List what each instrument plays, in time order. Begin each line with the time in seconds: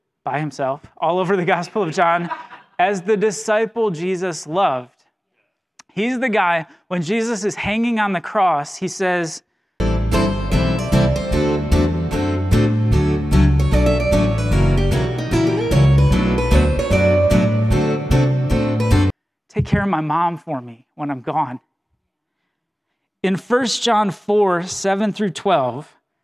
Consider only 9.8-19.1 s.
Already playing: upright bass A1, steel-string acoustic guitar E3 G3 C4 E4 A4
10.13 upright bass G1, steel-string acoustic guitar E3 G3 C4 E4 A4 C5
10.51 upright bass B1, steel-string acoustic guitar E3 G3 C4 E4 A4 E5
10.78 steel-string acoustic guitar D5
10.92 upright bass C2, steel-string acoustic guitar E3 G3 C4 E4 A4
11.16 steel-string acoustic guitar C5, muted upright bass stroke
11.31 upright bass D2, steel-string acoustic guitar D3 A3 C4 F#4 A4
11.71 upright bass E2, steel-string acoustic guitar D3 A3 C4 F#4 A4
12.12 upright bass F#2, steel-string acoustic guitar D3 A3 C4 F#4 A4
12.52 upright bass A2, steel-string acoustic guitar D3 A3 C4 F#4 A4
12.91 upright bass D2, steel-string acoustic guitar D3 F#3 A3 C#4 F#4 A4
13.31 upright bass C#2, steel-string acoustic guitar D3 F#3 A3 C#4 F#4 A4
13.59 steel-string acoustic guitar C#5
13.72 upright bass B1, steel-string acoustic guitar D3 F#3 A3 C#4 F#4 A4 D5
13.86 steel-string acoustic guitar E5
14.00 steel-string acoustic guitar D5
14.12 upright bass A1, steel-string acoustic guitar D3 F#3 A3 C#4 F#4 A4 C#5
14.38 steel-string acoustic guitar B4
14.51 upright bass F#1, steel-string acoustic guitar C#3 E3 F#3 A#3 C#4 E4 F#4 A#4
14.77 steel-string acoustic guitar G4
14.91 upright bass B1, steel-string acoustic guitar C#3 E3 F#3 A#3 C#4 E4 F#4 A#4
15.18 steel-string acoustic guitar D#4
15.31 upright bass A#1, steel-string acoustic guitar C#3 E3 F#3 A#3 C#4 E4 F#4 A#4
15.47 steel-string acoustic guitar G4
15.60 steel-string acoustic guitar A#4
15.71 upright bass C#2, steel-string acoustic guitar C#3 E3 F#3 A#3 C#4 E4 F#4 A#4 C#5
15.98 steel-string acoustic guitar B4
16.11 upright bass B1, steel-string acoustic guitar B2 F#3 A3 D4 F#4 A4 B4
16.38 steel-string acoustic guitar B4
16.51 upright bass D2, steel-string acoustic guitar B2 F#3 A3 D4 F#4 B4 C5
16.76 steel-string acoustic guitar C#5, muted upright bass stroke
16.90 upright bass F#2, steel-string acoustic guitar B2 F#3 A3 D4 F#4 B4 D5
17.31 upright bass A2, steel-string acoustic guitar B2 F#3 A3 D4 F#4 B4
17.70 upright bass D3, steel-string acoustic guitar D3 A3 C4 F#4 A4
18.10 upright bass C3, steel-string acoustic guitar D3 A3 C4 F#4 A4
18.50 upright bass A2, steel-string acoustic guitar D3 A3 C4 F#4 A4
18.80 steel-string acoustic guitar B4
18.91 upright bass F#2, steel-string acoustic guitar D3 A3 C4 F#4 A4 C5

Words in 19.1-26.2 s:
Take care of my mom for me when I'm gone. In 1 John 4 7 through 12,